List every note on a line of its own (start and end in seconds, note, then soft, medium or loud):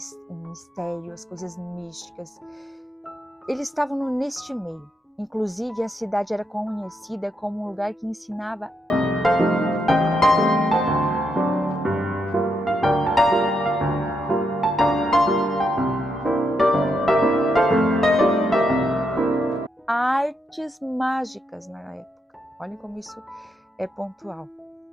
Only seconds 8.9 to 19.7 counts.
8.90 9.33 C2 medium
8.90 9.69 G4 medium
8.90 9.23 A4 medium
8.90 9.21 D#5 medium
9.25 9.85 A4 medium
9.25 9.85 C5 medium
9.25 9.91 F5 medium
9.39 9.74 F3 medium
9.39 9.74 G3 soft
9.39 9.74 A3 medium
9.39 9.74 D#4 medium
9.88 10.31 A1 medium
9.88 10.72 C5 medium
9.88 10.22 D#5 medium
9.88 10.19 G5 medium
10.22 10.83 D#5 medium
10.22 10.83 G5 medium
10.22 10.67 C6 loud
10.37 10.71 G3 medium
10.37 10.72 A3 soft
10.37 10.72 C4 medium
10.71 11.65 C5 medium
10.71 11.65 F#5 medium
10.71 11.64 A5 medium
10.87 11.29 D2 medium
11.36 11.70 F#3 medium
11.36 11.70 C4 soft
11.36 11.70 D4 medium
11.85 12.27 G2 medium
12.34 12.68 G3 medium
12.34 12.68 A#3 soft
12.34 12.68 F4 medium
12.67 12.83 F5 medium
12.82 13.24 D2 medium
12.82 13.76 A#4 medium
12.82 13.16 D5 medium
12.82 13.04 G5 medium
13.07 13.15 A5 medium
13.17 14.10 D5 medium
13.17 13.64 F5 medium
13.17 13.61 A#5 loud
13.31 13.65 G3 medium
13.31 13.66 A#3 soft
13.31 13.66 F4 medium
13.65 13.79 F5 medium
13.81 14.22 D2 medium
14.29 14.63 G3 medium
14.29 14.64 A#3 soft
14.29 14.63 F4 medium
14.63 14.68 A5 medium
14.79 15.20 D2 medium
14.79 15.20 D3 medium
14.79 15.72 D5 medium
14.79 15.12 F5 medium
14.79 15.12 A#5 medium
15.13 15.72 F5 medium
15.13 15.62 C6 loud
15.27 15.61 G3 medium
15.27 15.61 A#3 medium
15.27 15.61 F4 medium
15.60 15.74 G5 medium
15.77 16.19 C2 medium
16.25 16.59 A#3 medium
16.25 16.59 C4 soft
16.25 16.59 D4 soft
16.25 16.59 E4 medium
16.60 17.07 G4 medium
16.60 17.07 A#4 medium
16.60 17.04 D5 medium
16.74 17.16 G1 medium
17.08 17.68 G4 medium
17.08 17.68 A#4 medium
17.08 17.57 E5 medium
17.22 17.56 A#3 medium
17.22 17.56 C4 medium
17.22 17.57 D4 medium
17.22 17.57 E4 medium
17.55 18.49 A4 medium
17.55 18.49 C5 medium
17.55 18.05 F5 medium
17.71 18.13 F2 medium
17.71 18.13 A3 medium
18.03 18.20 D#5 loud
18.19 18.54 G3 medium
18.19 18.54 A3 soft
18.19 18.54 D#4 soft
18.19 18.54 F4 medium
18.19 18.53 D5 medium
18.52 19.47 G4 medium
18.52 19.47 A#4 medium
18.52 19.46 E5 medium
18.69 19.11 C2 medium
19.17 19.51 A#3 medium
19.17 19.51 C4 soft
19.17 19.52 D4 soft
19.17 19.52 E4 medium